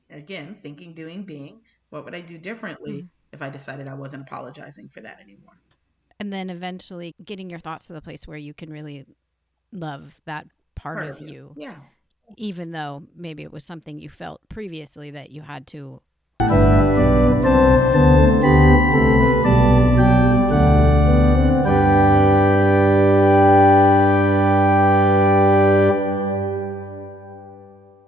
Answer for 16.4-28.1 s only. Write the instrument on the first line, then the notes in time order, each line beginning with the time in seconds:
pipe organ
16.50 G1 G2 D4 B4 E5
16.97 B1 B2 D5
17.44 C2 C3 C4 C5 A5
17.94 D2 D3 B3 A5
18.19 A3
18.43 D2 D3 B3 G4 B5
18.93 C2 C3 A3 A4
19.20 B4
19.44 B1 B2 G3 D5 A5
19.98 F#3 G5
20.24 G3
20.51 D2 D3 A3 F#5
21.08 B3
21.36 C4
21.65 G2 G3 D4 G4 B4 D5 G5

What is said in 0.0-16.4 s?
Again, thinking, doing, being. What would I do differently mm-hmm. If I decided I wasn't apologizing for that anymore? And then eventually getting your thoughts to the place where you can really love that part, part of, of you. Yeah. Even though maybe it was something you felt previously that you had to